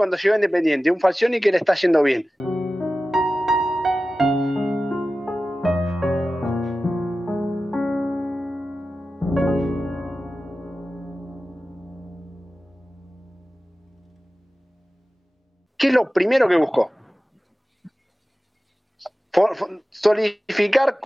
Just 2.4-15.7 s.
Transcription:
2.40 4.16 C3 medium
2.40 3.82 F#3 soft
2.40 3.17 F#5 medium
2.80 4.17 D#4 soft
3.14 4.17 F#4 soft
3.14 3.47 A#5 medium
3.48 3.85 A#5 medium
3.85 4.21 F#5 medium
4.20 5.60 C#3 medium
4.20 5.68 F5 medium
4.56 5.61 G#3 soft
4.91 5.62 F4 soft
5.27 5.63 G#4 soft
5.64 6.40 F2 medium
5.64 6.04 D#5 medium
6.02 6.42 C3 soft
6.02 8.21 C#5 medium
6.42 9.30 A#2 medium
6.84 8.74 F3 soft
7.27 9.29 G#3 soft
7.73 9.29 C#4 medium
9.21 13.84 A#1 soft
9.27 13.89 F2 soft
9.32 13.94 C#3 soft
9.37 14.00 A#3 soft
9.37 13.99 C#5 medium
9.42 14.04 F4 soft
9.47 14.10 G#4 soft

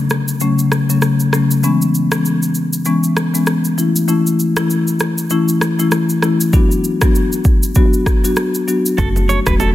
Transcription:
0.10 cross-stick medium
0.10 shaker medium
0.28 shaker medium
0.40 0.64 C#3 medium
0.40 0.64 F#3 medium
0.40 0.64 A3 medium
0.40 0.64 C#4 loud
0.40 shaker medium
0.59 shaker medium
0.72 cross-stick medium
0.72 shaker medium
0.89 1.09 C#3 medium
0.89 1.09 F#3 medium
0.89 1.09 A3 medium
0.89 1.09 C#4 medium
0.89 shaker medium
1.02 cross-stick medium
1.02 shaker medium
1.20 shaker soft
1.33 1.55 C#3 medium
1.33 1.56 F#3 medium
1.33 1.56 A3 medium
1.33 1.56 C#4 medium
1.33 cross-stick medium
1.33 shaker medium
1.51 shaker medium
1.63 1.86 E3 medium
1.63 1.86 G#3 medium
1.63 1.86 B3 medium
1.63 1.86 C#4 loud
1.63 shaker medium
1.82 shaker medium
1.95 shaker medium
2.12 2.31 E3 medium
2.12 2.32 G#3 medium
2.12 2.32 B3 medium
2.12 2.32 C#4 medium
2.12 cross-stick loud
2.12 shaker medium
2.25 shaker medium
2.43 shaker medium
2.55 shaker medium
2.73 shaker medium
2.85 3.09 E3 medium
2.85 3.09 G#3 medium
2.85 3.09 B3 medium
2.85 3.09 C#4 medium
2.85 shaker medium
3.04 shaker medium
3.17 cross-stick medium
3.17 shaker medium
3.34 3.54 E3 medium
3.34 3.54 G#3 medium
3.34 3.54 B3 medium
3.34 3.54 C#4 medium
3.34 shaker medium
3.47 cross-stick medium
3.47 shaker medium
3.65 shaker soft
3.78 4.00 E3 medium
3.78 4.00 A3 medium
3.78 4.01 C#4 medium
3.78 4.01 E4 medium
3.78 shaker medium
3.96 shaker loud
4.08 4.31 E3 medium
4.08 4.31 A3 medium
4.08 4.31 C#4 medium
4.08 4.31 E4 loud
4.08 shaker medium
4.27 shaker medium
4.39 shaker medium
4.56 4.76 E3 medium
4.56 4.76 A3 medium
4.56 4.76 C#4 medium
4.56 4.77 E4 medium
4.56 cross-stick loud
4.56 shaker medium
4.70 shaker medium
4.88 shaker medium
5.00 cross-stick medium
5.00 shaker medium
5.18 shaker medium
5.30 5.53 E3 medium
5.30 5.53 A3 medium
5.30 5.54 C#4 medium
5.30 5.54 E4 loud
5.30 shaker medium
5.48 shaker medium
5.61 cross-stick medium
5.61 shaker medium
5.79 5.99 E3 medium
5.79 5.99 A3 medium
5.79 5.99 C#4 medium
5.79 5.99 E4 medium
5.79 shaker medium
5.92 cross-stick medium
5.92 shaker medium
6.09 shaker soft
6.22 6.45 E3 medium
6.22 6.45 A3 medium
6.22 6.45 C#4 medium
6.22 6.46 E4 medium
6.22 cross-stick medium
6.22 shaker medium
6.41 shaker medium
6.53 6.76 F#3 medium
6.53 6.76 B3 medium
6.53 6.76 D4 medium
6.53 6.76 F#4 loud
6.53 kick loud
6.53 shaker medium
6.71 shaker medium
6.84 shaker medium
7.02 7.21 F#3 medium
7.02 7.21 B3 medium
7.02 7.21 D4 medium
7.02 7.22 F#4 medium
7.02 kick medium
7.02 cross-stick loud
7.02 shaker medium
7.15 shaker medium
7.32 shaker medium
7.45 kick medium
7.45 shaker medium
7.63 shaker medium
7.75 7.98 F#3 medium
7.75 7.98 B3 medium
7.75 7.98 D4 medium
7.75 7.99 F#4 medium
7.75 kick loud
7.75 shaker medium
7.93 shaker medium
8.06 kick medium
8.06 cross-stick medium
8.06 shaker medium
8.24 8.44 F#3 medium
8.24 8.44 B3 medium
8.24 8.44 D4 medium
8.24 8.44 F#4 medium
8.24 shaker medium
8.36 cross-stick medium
8.36 shaker medium
8.54 shaker soft
8.67 8.90 F#3 medium
8.67 8.90 B3 medium
8.67 8.90 D4 medium
8.67 8.91 F#4 medium
8.67 shaker medium
8.86 shaker loud
8.98 9.40 F#1 loud
8.98 9.21 F#3 medium
8.98 9.21 A3 medium
8.98 9.21 C#4 medium
8.98 9.21 F#4 medium
8.98 9.08 A4 medium
8.98 kick loud
8.98 low conga medium
8.98 shaker medium
9.16 low bongo medium
9.16 shaker medium
9.29 9.39 C#5 medium
9.29 low bongo medium
9.29 shaker medium
9.46 9.75 E1 medium
9.46 9.66 F#3 medium
9.46 9.66 A3 medium
9.46 9.66 C#4 medium
9.46 9.66 F#4 medium
9.46 9.54 B4 medium
9.46 kick medium
9.46 cross-stick loud
9.46 shaker medium
9.60 9.69 A4 medium
9.60 high bongo medium
9.60 shaker medium

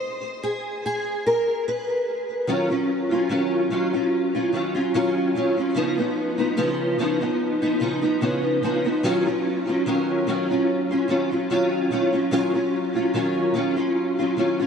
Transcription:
0.00 0.38 C5 loud
0.43 0.84 G#4 medium
0.86 1.23 G#4 medium
1.26 1.68 A#4 medium
1.68 2.45 B4 medium
2.47 2.70 D#3 medium
2.47 2.71 F#3 medium
2.47 2.70 C#4 medium
2.47 2.69 F4 medium
2.70 3.12 F#3 soft
2.70 3.11 C#4 soft
2.70 3.10 F4 soft
3.11 3.29 F#3 soft
3.11 3.30 C#4 soft
3.11 3.30 F4 medium
3.29 3.69 D#3 medium
3.29 3.70 F#3 medium
3.29 3.71 C#4 medium
3.29 3.72 F4 medium
3.70 3.93 D#3 medium
3.70 3.94 F#3 medium
3.70 3.94 C#4 medium
3.70 3.92 F4 medium
3.93 4.36 F#3 soft
3.93 4.34 C#4 soft
3.93 4.34 F4 medium
4.35 4.53 F#3 soft
4.35 4.53 C#4 medium
4.35 4.53 F4 medium
4.52 4.76 D#3 medium
4.52 4.76 F#3 medium
4.52 4.75 C#4 medium
4.52 4.73 F4 medium
4.75 4.93 F#3 soft
4.75 4.94 C#4 soft
4.75 4.94 F4 medium
4.94 5.34 D#3 medium
4.94 5.35 F#3 medium
4.94 5.36 C#4 medium
4.94 5.36 F4 medium
5.35 5.58 D#3 medium
5.35 5.59 F#3 medium
5.35 5.58 C#4 medium
5.35 5.56 F4 medium
5.57 5.76 F#3 soft
5.57 5.76 C#4 soft
5.57 5.76 F4 medium
5.74 5.98 C#3 medium
5.74 5.99 F3 medium
5.74 5.98 B3 medium
5.74 5.96 D#4 medium
5.97 6.40 F3 soft
5.97 6.38 B3 medium
5.97 6.37 D#4 medium
6.38 6.56 F3 soft
6.38 6.56 B3 medium
6.38 6.56 D#4 medium
6.57 6.97 C#3 medium
6.57 6.98 F3 medium
6.57 6.99 B3 medium
6.57 6.99 D#4 medium
6.99 7.22 C#3 medium
6.99 7.22 F3 medium
6.99 7.21 B3 medium
6.99 7.20 D#4 medium
7.21 7.64 F3 soft
7.21 7.62 B3 medium
7.21 7.61 D#4 medium
7.62 7.79 F3 medium
7.62 7.80 B3 medium
7.62 7.81 D#4 medium
7.80 8.03 C#3 medium
7.80 8.03 F3 medium
7.80 8.02 B3 medium
7.80 8.00 D#4 medium
8.02 8.21 F3 medium
8.02 8.21 B3 soft
8.02 8.21 D#4 medium
8.21 8.61 C#3 medium
8.21 8.62 F3 medium
8.21 8.63 B3 medium
8.21 8.64 D#4 medium
8.63 8.86 C#3 medium
8.63 8.86 F3 medium
8.63 8.85 B3 medium
8.63 8.83 D#4 medium
8.85 9.04 F3 soft
8.85 9.04 B3 soft
8.85 9.04 D#4 medium
9.03 9.27 D#3 medium
9.03 9.27 F#3 loud
9.03 9.26 C#4 loud
9.03 9.24 F4 loud
9.26 9.69 F#3 soft
9.26 9.68 C#4 soft
9.26 9.66 F4 medium
9.67 9.86 F#3 soft
9.67 9.86 C#4 medium
9.67 9.86 F4 medium
9.86 10.26 D#3 medium
9.86 10.27 F#3 medium
9.86 10.27 C#4 medium
9.86 10.28 F4 medium
10.27 10.50 D#3 medium
10.27 10.51 F#3 medium
10.27 10.51 C#4 medium
10.27 10.49 F4 medium
10.50 10.92 F#3 soft
10.50 10.91 C#4 medium
10.50 10.90 F4 medium
10.91 11.08 F#3 soft
10.91 11.09 C#4 medium
10.91 11.10 F4 medium
11.08 11.32 D#3 medium
11.08 11.32 F#3 medium
11.08 11.31 C#4 medium
11.08 11.30 F4 medium
11.31 11.49 F#3 soft
11.31 11.50 C#4 medium
11.31 11.50 F4 medium
11.50 11.90 D#3 medium
11.50 11.91 F#3 medium
11.50 11.91 C#4 medium
11.50 11.92 F4 medium
11.91 12.14 D#3 medium
11.91 12.14 F#3 medium
11.91 12.13 C#4 medium
11.91 12.11 F4 medium
12.12 12.31 F#3 soft
12.12 12.31 C#4 soft
12.12 12.32 F4 medium
12.31 12.55 D#3 medium
12.31 12.55 F#3 medium
12.31 12.54 C#4 medium
12.31 12.53 F4 loud
12.54 12.97 F#3 soft
12.54 12.96 C#4 soft
12.54 12.94 F4 medium
12.96 13.13 F#3 soft
12.96 13.14 C#4 medium
12.96 13.14 F4 medium
13.14 13.53 D#3 medium
13.14 13.54 F#3 medium
13.14 13.54 C#4 medium
13.14 13.55 F4 medium
13.54 13.78 D#3 medium
13.54 13.78 F#3 medium
13.54 13.77 C#4 medium
13.54 13.75 F4 medium
13.76 14.20 F#3 medium
13.76 14.19 C#4 medium
13.76 14.18 F4 medium
14.19 14.37 F#3 medium
14.19 14.37 C#4 medium
14.19 14.38 F4 medium
14.37 14.60 D#3 medium
14.37 14.61 F#3 medium
14.37 14.60 C#4 medium
14.37 14.58 F4 medium
14.59 14.67 F#3 soft
14.59 14.67 C#4 medium
14.59 14.67 F4 medium

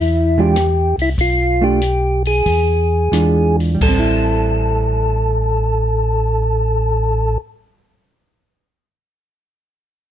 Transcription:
0.00 0.94 E2 medium
0.00 0.40 E4 medium
0.38 0.54 E3 medium
0.38 0.54 G#3 medium
0.38 0.55 D4 medium
0.38 0.55 F4 medium
0.38 0.96 G4 loud
0.56 cross-stick medium
0.56 closed hi-hat medium
0.98 1.16 C2 medium
0.98 open hi-hat soft
1.02 1.10 E4 medium
1.18 2.42 B1 medium
1.18 1.64 F4 loud
1.18 kick soft
1.18 open hi-hat soft
1.61 1.79 A3 medium
1.61 1.79 D4 medium
1.61 1.80 F4 medium
1.61 2.23 G4 medium
1.81 closed hi-hat medium
2.25 3.57 G#4 medium
2.25 open hi-hat soft
2.46 3.09 E2 medium
2.46 kick soft
2.46 open hi-hat soft
3.12 3.77 E2 medium
3.12 3.81 E3 medium
3.12 3.74 G#3 soft
3.12 3.82 D4 medium
3.12 3.82 F4 medium
3.12 cross-stick medium
3.12 closed hi-hat soft
3.60 open hi-hat soft
3.74 8.08 G3 medium
3.81 7.37 A1 medium
3.81 7.38 A4 medium
3.81 kick medium
3.81 crash medium
3.88 8.15 C4 medium
3.99 8.20 E4 medium

